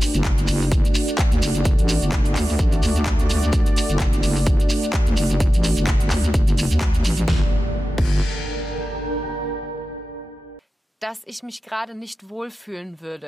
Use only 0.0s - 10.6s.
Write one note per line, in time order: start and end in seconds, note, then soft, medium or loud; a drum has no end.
0.00 7.24 A3 medium
0.00 7.24 D4 medium
0.00 7.27 D4 medium
0.00 7.24 F#4 medium
0.00 7.24 D5 medium
0.00 7.28 F#5 medium
0.00 open hi-hat loud
0.00 shekere medium
0.06 7.28 A4 medium
0.14 0.46 F#1 medium
0.14 closed hi-hat soft
0.14 shekere soft
0.25 kick loud
0.25 clap loud
0.25 closed hi-hat medium
0.25 shekere medium
0.38 closed hi-hat soft
0.38 shekere soft
0.48 0.83 F#1 loud
0.48 open hi-hat loud
0.48 shekere medium
0.62 shekere soft
0.72 kick loud
0.72 closed hi-hat medium
0.72 shekere medium
0.85 closed hi-hat soft
0.85 shekere soft
0.95 open hi-hat loud
0.95 shekere loud
1.08 closed hi-hat soft
1.08 shekere soft
1.18 kick loud
1.18 clap loud
1.18 closed hi-hat medium
1.18 shekere soft
1.32 1.40 D2 loud
1.32 closed hi-hat soft
1.32 shekere soft
1.42 1.76 F#1 medium
1.42 open hi-hat loud
1.42 shekere medium
1.55 closed hi-hat soft
1.55 shekere soft
1.65 kick loud
1.65 closed hi-hat medium
1.65 shekere medium
1.78 2.00 A1 medium
1.78 closed hi-hat medium
1.78 shekere soft
1.89 open hi-hat loud
1.89 shekere medium
2.02 2.34 F#1 loud
2.02 closed hi-hat soft
2.02 shekere soft
2.12 kick loud
2.12 clap loud
2.12 closed hi-hat medium
2.12 shekere medium
2.25 closed hi-hat medium
2.25 shekere soft
2.36 2.57 D2 medium
2.36 clap medium
2.36 open hi-hat loud
2.36 shekere medium
2.49 shekere soft
2.59 2.81 A1 loud
2.59 kick loud
2.59 shekere medium
2.72 closed hi-hat soft
2.72 shekere soft
2.82 3.17 D2 medium
2.82 open hi-hat loud
2.82 shekere medium
2.96 closed hi-hat soft
2.96 shekere soft
3.06 kick loud
3.06 clap loud
3.06 closed hi-hat medium
3.06 shekere soft
3.19 3.51 D2 loud
3.19 closed hi-hat medium
3.19 shekere soft
3.29 open hi-hat loud
3.29 shekere medium
3.43 closed hi-hat soft
3.43 shekere soft
3.53 3.64 D2 loud
3.53 kick loud
3.53 closed hi-hat medium
3.53 shekere soft
3.66 closed hi-hat medium
3.66 shekere soft
3.76 open hi-hat loud
3.76 shekere medium
3.89 4.21 F#1 loud
3.89 closed hi-hat soft
3.89 shekere soft
4.00 kick loud
4.00 clap loud
4.00 closed hi-hat medium
4.00 shekere soft
4.13 closed hi-hat medium
4.13 shekere soft
4.23 4.58 F#1 loud
4.23 open hi-hat loud
4.23 shekere medium
4.36 shekere soft
4.46 kick loud
4.46 closed hi-hat medium
4.46 shekere medium
4.60 closed hi-hat soft
4.60 shekere soft
4.70 open hi-hat loud
4.70 shekere medium
4.83 closed hi-hat soft
4.83 shekere soft
4.93 kick loud
4.93 clap loud
4.93 closed hi-hat medium
4.93 shekere soft
5.06 5.15 D2 loud
5.06 closed hi-hat medium
5.06 shekere soft
5.17 5.51 F#1 medium
5.17 open hi-hat loud
5.17 shekere medium
5.30 closed hi-hat soft
5.30 shekere soft
5.40 kick loud
5.40 closed hi-hat medium
5.40 shekere soft
5.53 5.75 A1 medium
5.53 closed hi-hat medium
5.53 shekere soft
5.64 open hi-hat loud
5.64 shekere medium
5.77 6.09 F#1 loud
5.77 closed hi-hat soft
5.77 shekere soft
5.87 kick loud
5.87 clap loud
5.87 closed hi-hat medium
5.87 shekere soft
6.00 closed hi-hat medium
6.00 shekere soft
6.11 6.32 D2 loud
6.11 clap medium
6.11 open hi-hat loud
6.11 shekere medium
6.24 closed hi-hat soft
6.24 shekere soft
6.34 6.69 F#1 medium
6.34 kick loud
6.34 closed hi-hat medium
6.34 shekere soft
6.47 closed hi-hat medium
6.47 shekere soft
6.57 open hi-hat medium
6.57 shekere medium
6.71 7.03 D2 loud
6.71 closed hi-hat soft
6.71 shekere soft
6.80 kick loud
6.80 clap loud
6.80 closed hi-hat medium
6.80 shekere soft
6.94 closed hi-hat medium
6.94 shekere soft
7.04 7.26 A1 medium
7.04 open hi-hat loud
7.04 shekere medium
7.17 closed hi-hat soft
7.17 shekere soft
7.28 7.42 G1 loud
7.28 7.50 A#3 medium
7.28 7.50 D4 medium
7.28 9.11 D4 medium
7.28 7.50 G4 medium
7.28 7.50 D5 medium
7.28 kick loud
7.28 snare medium
7.28 impact medium
7.36 9.11 A#4 medium
7.43 9.11 G5 medium
7.98 8.20 G1 loud
7.98 kick loud
7.98 crash medium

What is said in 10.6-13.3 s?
dass ich mich gerade nicht wohlfühlen würde.